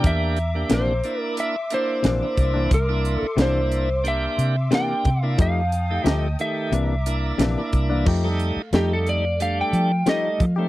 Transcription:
Already playing: A#3 D4 G4 E5 A#5 D6
0.04 E2 E5, kick, closed hi-hat
0.36 closed hi-hat
0.55 A#3 D4 G4
0.70 A#1 C3 E3 A#3 D4, snare, closed hi-hat
0.74 C5
1.04 A#3 D4 E4, closed hi-hat
1.20 A#4
1.36 C6, closed hi-hat
1.40 E5
1.70 A#3 D4 E4 C5, closed hi-hat
2.03 A#1 C3 E3 A#3 D4, snare, closed hi-hat
2.22 A#3 D4 E4
2.37 C2, kick, closed hi-hat
2.54 E3 A#3 D4
2.71 C2 A#4, kick, closed hi-hat
2.88 A#3 D4 E4
3.05 closed hi-hat
3.17 A4
3.22 muted fingered electric bass stroke
3.37 C2 C3 E3 A#3 D4 E4, snare, closed hi-hat
3.42 C5
3.72 closed hi-hat
4.04 A#3 D4 G4, closed hi-hat
4.08 E5
4.38 C3, closed hi-hat
4.71 C3 E3 A#3 D4 G4 G5, snare, closed hi-hat
5.05 C3, kick, closed hi-hat
5.21 A#3 D4 E4 F5
5.38 F2 F3 A3 D#4 G4 F5 G5 A5 D#6, kick, closed hi-hat
5.72 closed hi-hat
5.90 A3 D#4 G4
6.04 D2 F3 A3 D#4 G4, snare, closed hi-hat
6.09 D#5
6.39 D#3 A3 G4 E5, closed hi-hat
6.72 C2 C3 E3 A#3 D4 E5 A#5 D6, closed hi-hat
7.06 A#3 D4 E4, closed hi-hat
7.38 A#1 C3 E3 A#3 D4, snare, closed hi-hat
7.58 A#3 D4 E4
7.73 C2, kick, closed hi-hat
7.90 E3 A#3 D4
8.06 F2 F3 A3 D#4 G4 F5, kick, crash
8.24 G3 A3 D#4
8.40 closed hi-hat
8.57 muted fingered electric bass stroke
8.73 F2 F3 G3 A3 D#4 G4, snare, closed hi-hat
8.93 A4
9.07 D5, closed hi-hat
9.40 G3 A3 D4 F5, closed hi-hat
9.61 G5
9.73 F3, closed hi-hat
10.06 F3 G3 A3 D#4 G4 D#5, snare, closed hi-hat
10.40 F3, kick, closed hi-hat
10.56 G3 A3 C4 D#4 G4

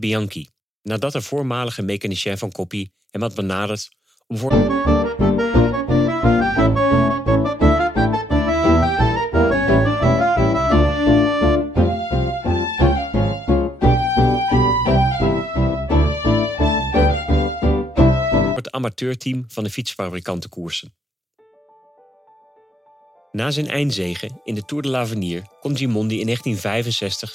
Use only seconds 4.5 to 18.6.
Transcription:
Already playing: D4 D5
4.52 G1 D3 G3 A#3 D4 G4 A4
4.69 C#4 C#5
4.85 D2 D3 G3 A#3 D4 G4 A4 D5
5.03 A#3 A#4
5.19 G1 D3 G3 A3 A#3 D4 G4 A4
5.38 A#3 A#4
5.54 A#1 F3 A#3 D4 F4 A#4
5.72 C#4 C#5
5.88 F1 F3 A#3 D4 F4 A#4 D5
6.06 E4 E5
6.22 A#1 F3 A#3 D4 F4 A#4 F5
6.40 G1 G4 G5
6.57 A1 E3 A3 C#4 E4 A4 E5
6.74 C#4 C#5
6.91 E1 E3 A3 C#4 E4 A4
7.09 C#4 C#5
7.26 A1 E3 A3 C#4 E4 A4 C#5
7.44 D4 D5
7.60 D2 D3 A3 D4 E4 A4 E5
7.78 F4 F5
7.95 A1 D3 A3 D4 E4 G4 A4 G5
8.13 A4 A5
8.29 D2 D3 A3 D4 E4 A4 D5
8.47 D2 E4 E5
8.64 E2 E3 G3 A#3 E4 G4
8.82 G4 G5
8.98 A#1 E3 G3 A#3 E4 G4 A4 A5
9.16 A#4 A#5
9.33 E2 E3 G3 A#3 E4 G4 A#4
9.50 G1 C#4 C#5
9.67 A1 E3 G3 A3 C#4 E4 G4
9.85 D4 D5
10.02 E1 E3 G3 A3 C#4 E4 G4 E5
10.20 F4 F5
10.36 A1 E3 G3 A3 C#4 E4 G4 E5
10.54 C2 E4 E5
10.71 D2 D3 A3 D4 F4 D5
11.06 A1 D3 A3 D4 F4
11.41 D2 D3 A3 D4 F4
11.76 F2 F3 G3 A3 C4 F4 G4 F5
12.11 C2 F3 G3 A3 C4 F4 G4
12.44 F2 F3 G3 A3 C4 F4 G4 A5
12.80 C#2 C#3 F3 G#3 C#4 F4 G#4 G5
12.98 F5
13.13 G#1 C#3 F3 G#3 C#4 F4 G#4 F5
13.48 C#2 C#3 F3 G#3 C#4 F4 G#4
13.82 B1 B2 D3 G3 B3 D4 G4 G5
14.17 B1 B2 D3 G3 B3 D4 G4
14.51 B1 B2 D3 G3 B3 D4 G4 B5
14.69 A#1
14.85 C2 C3 E3 G3 C4 E4 G4 G5
15.12 F5
15.20 G1 C3 E3 G3 C4 E4 G4 E5
15.55 C2 C3 E3 G3 C4 E4 G4
15.72 C2
15.90 D2 D3 A3 D4 E4 A4 D5
16.24 A1 D3 A3 D4 E4 A4
16.59 D2 D3 A3 D4 E4 A4 A5
16.77 C2
16.94 D2 D3 G3 B3 D4 G4 B4 G5
17.12 F5
17.28 D2 D3 G3 B3 D4 G4 B4 F5
17.62 D2 D3 G3 B3 D4 G4 B4
17.97 C2 C3 E3 G3 D4 E4 C5 E5
18.32 G1 C3 E3 G3 D4 E4 C5

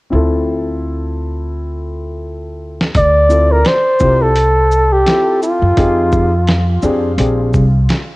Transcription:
0.10 D2 C4 E4 F4
0.15 A4
2.81 snare
2.95 D2 D5, kick, closed hi-hat
3.29 C4 E4 F4 A4, shaker
3.52 A#4
3.65 C5, snare, closed hi-hat
4.00 C2 C4 E4 F4 G4, kick, shaker
4.22 A4
4.36 closed hi-hat
4.72 shaker
4.92 G4
5.06 C4 E4 F4 A4, snare, closed hi-hat
5.43 F4, shaker
5.62 F#2
5.76 F2 C4 D#4 G4 G#4, kick, closed hi-hat
6.12 kick, shaker
6.47 snare, closed hi-hat
6.82 F2 C4 D4 G4 G#4, shaker
7.18 A#1 C4 D4 G4 G#4, closed hi-hat
7.54 C2, kick, shaker
7.89 snare, closed hi-hat

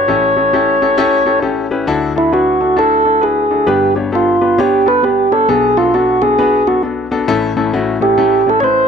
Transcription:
Already playing: C#5
0.08 A1 A2 C#4 E4 G4 A4
0.36 C#4 E4 G4 A4
0.53 C#4 E4 G4 A4
0.82 C#4 E4 G4 A4
0.97 C#4 E4 G4 A4
1.26 C#4 E4 G4 A4
1.42 C#4 E4 G4 A4
1.71 C#4 E4 G4 B4
1.87 D2 D3 D4 E4 F#4 A4
2.15 D4 E4 F#4 A4
2.32 D4 E4 F#4 B4
2.60 D4 E4 F#4 A4
2.76 D4 E4 F#4 A4
3.05 D4 E4 F#4 A4
3.21 D4 E4 F#4 G#4 B4
3.50 D4 E4 F#4 A4
3.66 G1 G2 B3 D4 G4 B4
3.96 B3 D4 G4 C#5
4.12 B3 D4 F4 G4 A4
4.41 B3 D4 G4 B4
4.58 B3 D4 G4 C#5
4.86 B3 D4 G4 A4 B4
5.03 B3 D4 G4 B4
5.31 B3 D4 G4 A4 C#5
5.48 B1 B2 B3 D4 F#4 G#4 A4
5.77 B3 D4 F4 F#4 A4
5.94 B3 D4 F#4 A4
6.22 B3 D4 F#4 G#4 A4
6.38 B3 D4 F#4 B4
6.67 B3 D4 F#4 A4
6.83 B3 D4 F#4 A4
7.11 B3 D4 F#4 A4
7.28 A1 A2 A3 C#4 E4 A4
7.57 A3 C#4 E4 A4
7.73 A3 C#4 E4 F#4
8.01 A3 C#4 E4 G4 A4
8.18 A3 C#4 E4 A4
8.46 A3 C#4 E4 A4
8.60 A3 C#4 E4 B4 C5 C#5

